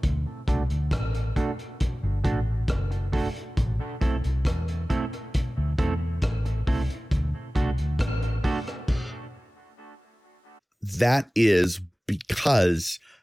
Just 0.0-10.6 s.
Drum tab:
CC |----------------|----------------|--------x-------|
HH |x-xxxxxxx-x-xxox|x-xxxxxxx-x-xxox|x-xxxxox--------|
SD |----r-------r---|----r-------r---|----r--r--------|
BD |o-o-o-o-o-o-o-o-|o-o-o-o-o-o-o-o-|o-o-o-o-o-------|